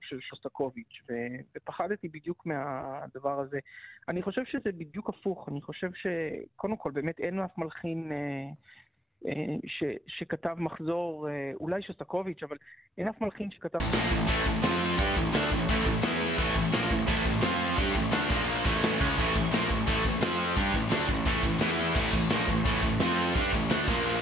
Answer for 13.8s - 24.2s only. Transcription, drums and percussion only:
13.93 snare, open hi-hat
14.11 kick, open hi-hat
14.29 kick, open hi-hat
14.46 kick, open hi-hat
14.63 snare, open hi-hat
14.73 snare
14.82 open hi-hat
14.99 kick, open hi-hat
15.16 kick, open hi-hat
15.35 snare, open hi-hat
15.51 kick, open hi-hat
15.69 kick, open hi-hat
15.86 kick, open hi-hat
16.03 snare
16.21 open hi-hat
16.38 kick, crash
16.56 kick, open hi-hat
16.73 snare, open hi-hat
16.91 kick, open hi-hat
17.08 kick, open hi-hat
17.25 kick, open hi-hat
17.34 snare
17.42 snare, open hi-hat
17.61 open hi-hat
17.78 kick, open hi-hat
17.95 kick, open hi-hat
18.13 snare, open hi-hat
18.30 kick, open hi-hat
18.48 open hi-hat
18.66 kick, open hi-hat
18.75 snare
18.84 snare, open hi-hat
18.93 snare
19.01 kick, open hi-hat
19.18 kick, crash
19.36 kick, open hi-hat
19.54 snare, open hi-hat
19.70 kick, open hi-hat
19.88 kick, open hi-hat
20.05 kick, open hi-hat
20.14 snare
20.23 snare
20.40 open hi-hat
20.57 kick, open hi-hat
20.74 kick, open hi-hat
20.92 snare, open hi-hat
21.09 kick, open hi-hat
21.26 kick, open hi-hat
21.43 kick, open hi-hat
21.61 snare, open hi-hat
21.79 open hi-hat
21.96 kick, crash
22.13 kick, open hi-hat
22.30 snare, open hi-hat
22.48 kick, open hi-hat
22.65 kick, open hi-hat
22.83 kick, open hi-hat
22.92 snare
23.00 snare, open hi-hat
23.18 open hi-hat
23.36 kick, open hi-hat
23.53 kick, open hi-hat
23.71 snare, open hi-hat
23.87 kick, open hi-hat
24.05 open hi-hat

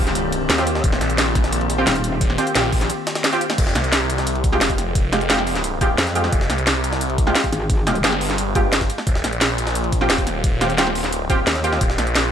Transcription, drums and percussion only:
0.07 snare, closed hi-hat
0.15 closed hi-hat, ride
0.32 closed hi-hat, ride
0.50 snare, closed hi-hat, ride
0.58 snare, closed hi-hat
0.67 closed hi-hat, ride
0.75 snare
0.84 kick, closed hi-hat, ride
0.93 snare
1.01 snare, closed hi-hat, ride
1.10 closed hi-hat, ride
1.18 snare, closed hi-hat, ride
1.35 kick, snare, closed hi-hat, ride
1.44 snare, closed hi-hat
1.53 closed hi-hat, ride
1.61 ride
1.70 closed hi-hat, ride
1.87 snare, closed hi-hat, open hi-hat
1.95 closed hi-hat
2.04 closed hi-hat, ride
2.21 kick, closed hi-hat, ride
2.30 snare
2.38 snare, closed hi-hat, ride
2.47 closed hi-hat, ride
2.55 snare, closed hi-hat, ride
2.73 kick, open hi-hat, ride
2.81 snare, closed hi-hat
2.90 closed hi-hat, ride
3.07 snare, closed hi-hat, ride
3.15 snare, ride
3.24 snare, closed hi-hat, ride
3.33 snare, closed hi-hat
3.41 closed hi-hat, ride
3.50 snare, ride
3.58 kick, closed hi-hat, crash, ride
3.67 snare
3.75 snare, closed hi-hat, ride
3.84 closed hi-hat, ride
3.92 snare, closed hi-hat, ride
4.10 closed hi-hat, ride
4.18 snare, closed hi-hat
4.27 closed hi-hat, ride
4.35 ride
4.44 kick, closed hi-hat, ride
4.53 snare
4.61 snare, closed hi-hat, open hi-hat
4.70 kick, closed hi-hat
4.78 snare, closed hi-hat, ride
4.95 kick, closed hi-hat, ride
5.13 snare, closed hi-hat, ride
5.21 closed hi-hat, ride
5.30 snare, closed hi-hat, ride
5.38 snare
5.47 open hi-hat, ride
5.55 snare, closed hi-hat
5.64 closed hi-hat, ride
5.81 kick, closed hi-hat, ride
5.98 snare, closed hi-hat, ride
6.07 snare, closed hi-hat
6.15 closed hi-hat, ride
6.24 snare
6.33 kick, closed hi-hat, ride
6.41 snare
6.50 snare, closed hi-hat, ride
6.58 closed hi-hat, ride
6.67 snare, closed hi-hat, ride
6.84 closed hi-hat, ride
6.93 snare, closed hi-hat
7.01 closed hi-hat, ride
7.10 ride
7.18 kick, closed hi-hat, ride
7.27 snare
7.35 snare, closed hi-hat, open hi-hat
7.44 kick, closed hi-hat
7.53 snare, closed hi-hat, ride
7.70 kick, closed hi-hat, ride
7.87 snare, closed hi-hat, ride
7.95 closed hi-hat, ride
8.04 snare, closed hi-hat, ride
8.13 snare
8.21 open hi-hat, ride
8.30 snare, closed hi-hat
8.38 closed hi-hat, ride
8.55 kick, closed hi-hat, ride
8.73 snare, closed hi-hat, ride
8.81 kick, snare, closed hi-hat
8.90 closed hi-hat, ride
8.98 snare
9.07 kick, closed hi-hat, ride
9.15 snare
9.24 snare, closed hi-hat, ride
9.33 closed hi-hat, ride
9.41 snare, closed hi-hat, ride
9.58 closed hi-hat, ride
9.67 snare, closed hi-hat
9.75 closed hi-hat, ride
9.84 ride
9.92 kick, closed hi-hat, ride
10.01 snare
10.10 snare, closed hi-hat, open hi-hat
10.18 kick, closed hi-hat
10.27 snare, closed hi-hat, ride
10.44 kick, closed hi-hat, ride
10.61 snare, closed hi-hat, ride
10.70 closed hi-hat, ride
10.78 snare, closed hi-hat, ride
10.87 snare
10.95 open hi-hat, ride
11.04 snare, closed hi-hat
11.13 closed hi-hat, ride
11.30 kick, closed hi-hat, ride
11.47 snare, closed hi-hat, ride
11.55 snare, closed hi-hat
11.64 closed hi-hat, ride
11.73 snare
11.81 kick, closed hi-hat, ride
11.90 snare
11.98 snare, closed hi-hat, ride
12.07 closed hi-hat, ride
12.15 snare, closed hi-hat, ride

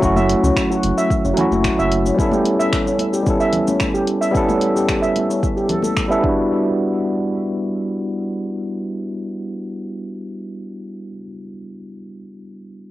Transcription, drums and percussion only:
0.02 kick, cabasa
0.16 high conga, cabasa
0.29 closed hi-hat
0.44 cabasa
0.56 finger snap, kick, cabasa
0.72 cabasa
0.83 closed hi-hat, high conga
0.98 cabasa
1.10 kick, cabasa
1.25 cabasa
1.37 closed hi-hat, low conga
1.52 high conga, cabasa
1.64 finger snap, kick, cabasa
1.79 cabasa
1.92 closed hi-hat
2.06 cabasa
2.19 kick, cabasa
2.31 high conga, cabasa
2.45 closed hi-hat
2.60 cabasa
2.73 finger snap, kick, cabasa
2.87 cabasa
2.98 closed hi-hat, high conga
3.14 cabasa
3.27 kick, cabasa
3.40 cabasa
3.53 closed hi-hat, low conga
3.68 high conga, cabasa
3.80 finger snap, kick, cabasa
3.95 cabasa
4.07 closed hi-hat
4.22 cabasa
4.35 kick, cabasa
4.49 high conga, cabasa
4.61 closed hi-hat
4.76 cabasa
4.88 finger snap, kick, cabasa
5.03 cabasa
5.16 closed hi-hat, high conga
5.30 cabasa
5.43 kick, cabasa
5.57 cabasa
5.69 closed hi-hat, low conga
5.82 high conga, cabasa
5.96 finger snap, kick, cabasa
6.11 cabasa
6.24 kick

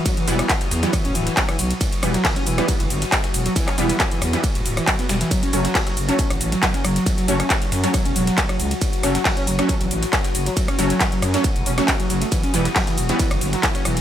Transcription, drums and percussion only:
0.06 kick, closed hi-hat, ride, shaker
0.17 closed hi-hat
0.28 open hi-hat, shaker
0.39 cross-stick, closed hi-hat
0.49 kick, snare, clap, closed hi-hat, ride, shaker
0.61 closed hi-hat
0.71 snare, open hi-hat, shaker
0.83 snare, closed hi-hat
0.93 kick, cross-stick, closed hi-hat, ride, shaker
1.05 closed hi-hat
1.15 open hi-hat, shaker
1.27 snare, closed hi-hat
1.37 kick, snare, clap, closed hi-hat, ride, shaker
1.49 cross-stick, closed hi-hat
1.59 open hi-hat, shaker
1.71 closed hi-hat
1.81 kick, closed hi-hat, ride, shaker
1.92 closed hi-hat
2.03 cross-stick, open hi-hat, shaker
2.14 snare, closed hi-hat
2.25 kick, snare, clap, closed hi-hat, open hi-hat, ride
2.36 snare, closed hi-hat
2.47 open hi-hat, shaker
2.58 cross-stick, closed hi-hat
2.68 kick, closed hi-hat, ride, shaker
2.80 closed hi-hat
2.90 open hi-hat, shaker
3.02 snare, closed hi-hat
3.12 kick, cross-stick, snare, clap, closed hi-hat, ride, shaker
3.24 snare, closed hi-hat
3.34 open hi-hat, shaker
3.46 closed hi-hat
3.56 kick, closed hi-hat, ride, shaker
3.68 cross-stick, clap, closed hi-hat
3.78 open hi-hat, shaker
3.90 closed hi-hat
4.00 kick, snare, clap, closed hi-hat, ride, shaker
4.11 closed hi-hat
4.22 cross-stick, snare, open hi-hat, shaker
4.33 snare, closed hi-hat
4.44 kick, closed hi-hat, ride, shaker
4.55 closed hi-hat
4.66 open hi-hat, shaker
4.77 cross-stick, closed hi-hat, open hi-hat
4.87 kick, clap, closed hi-hat, ride, shaker
4.99 snare, closed hi-hat
5.09 snare, open hi-hat, shaker
5.21 snare, closed hi-hat
5.31 kick, closed hi-hat, ride, shaker
5.43 closed hi-hat
5.53 open hi-hat, shaker
5.65 snare, closed hi-hat
5.75 kick, cross-stick, snare, clap, closed hi-hat, open hi-hat, ride
5.87 snare, closed hi-hat
5.97 open hi-hat, shaker
6.09 closed hi-hat
6.19 kick, closed hi-hat, ride, shaker
6.30 cross-stick, closed hi-hat
6.41 open hi-hat, shaker
6.52 snare, closed hi-hat
6.63 kick, snare, clap, closed hi-hat, ride, shaker
6.74 snare, closed hi-hat
6.85 cross-stick, open hi-hat, shaker
6.96 closed hi-hat
7.06 kick, closed hi-hat, ride, shaker
7.18 closed hi-hat
7.28 open hi-hat, shaker
7.40 cross-stick, closed hi-hat
7.50 kick, snare, clap, closed hi-hat, ride, shaker
7.62 closed hi-hat
7.72 snare, open hi-hat, shaker
7.84 snare, closed hi-hat
7.94 kick, cross-stick, closed hi-hat, ride, shaker
8.05 closed hi-hat
8.16 open hi-hat, shaker
8.27 snare, closed hi-hat
8.38 kick, snare, clap, closed hi-hat, ride, shaker
8.49 cross-stick, closed hi-hat
8.60 open hi-hat, shaker
8.71 closed hi-hat
8.82 kick, closed hi-hat, ride, shaker
8.93 closed hi-hat
9.03 cross-stick, open hi-hat, shaker
9.15 snare, closed hi-hat
9.25 kick, snare, clap, closed hi-hat, open hi-hat, ride
9.37 snare, closed hi-hat
9.47 open hi-hat, shaker
9.59 cross-stick, closed hi-hat
9.69 kick, closed hi-hat, ride, shaker
9.81 closed hi-hat
9.91 open hi-hat, shaker
10.03 snare, closed hi-hat
10.13 kick, cross-stick, snare, clap, closed hi-hat, ride, shaker
10.24 snare, closed hi-hat
10.35 open hi-hat, shaker
10.46 closed hi-hat
10.57 kick, closed hi-hat, ride, shaker
10.68 cross-stick, closed hi-hat
10.79 open hi-hat, shaker
10.90 closed hi-hat
11.01 kick, snare, clap, closed hi-hat, ride, shaker
11.12 closed hi-hat
11.22 cross-stick, snare, open hi-hat, shaker
11.34 snare, closed hi-hat
11.44 kick, closed hi-hat, ride, shaker
11.56 closed hi-hat
11.66 open hi-hat, shaker
11.78 cross-stick, snare, closed hi-hat
11.88 kick, snare, clap, closed hi-hat, ride, shaker
12.00 closed hi-hat
12.10 open hi-hat, shaker
12.22 closed hi-hat
12.32 kick, closed hi-hat, ride, shaker
12.43 closed hi-hat
12.54 open hi-hat, shaker
12.65 snare, closed hi-hat
12.76 kick, cross-stick, snare, clap, closed hi-hat, open hi-hat, ride
12.87 snare, closed hi-hat
12.98 open hi-hat, shaker
13.09 closed hi-hat
13.19 kick, closed hi-hat, ride, shaker
13.31 cross-stick, closed hi-hat
13.41 open hi-hat, shaker
13.53 snare, closed hi-hat
13.63 kick, snare, clap, closed hi-hat, ride, shaker
13.75 snare, closed hi-hat
13.85 cross-stick, open hi-hat, shaker
13.97 closed hi-hat

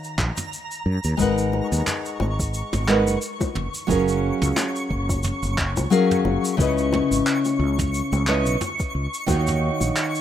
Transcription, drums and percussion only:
0.04 shaker
0.18 kick, clap
0.37 mid tom, shaker
0.53 shaker
0.71 shaker
1.04 shaker
1.19 kick, shaker
1.38 shaker
1.53 high bongo
1.72 shaker
1.87 clap, mid tom, shaker
2.05 shaker
2.20 high bongo
2.39 kick, shaker
2.54 shaker
2.73 mid tom, high bongo, shaker
2.88 clap
3.07 shaker
3.22 shaker
3.41 kick, high bongo, shaker
3.55 mid tom
3.74 shaker
3.89 kick, high bongo, shaker
4.08 shaker
4.42 mid tom, shaker
4.56 clap, high bongo, shaker
4.76 shaker
4.90 kick
5.09 kick, high bongo, shaker
5.23 mid tom, shaker
5.43 shaker
5.58 kick, clap
5.77 high bongo, shaker
5.92 shaker
6.11 mid tom, shaker
6.25 high bongo
6.45 shaker
6.59 kick, shaker
6.78 shaker
6.93 mid tom, high bongo
7.12 shaker
7.26 clap, shaker
7.45 high bongo, shaker
7.79 kick, mid tom, shaker
7.94 shaker
8.13 high bongo, shaker
8.27 clap
8.46 shaker
8.61 mid tom, high bongo, shaker
8.79 kick, shaker
9.14 shaker
9.28 kick, high bongo, shaker
9.47 mid tom, shaker
9.81 high bongo, shaker
9.96 clap, shaker
10.15 shaker

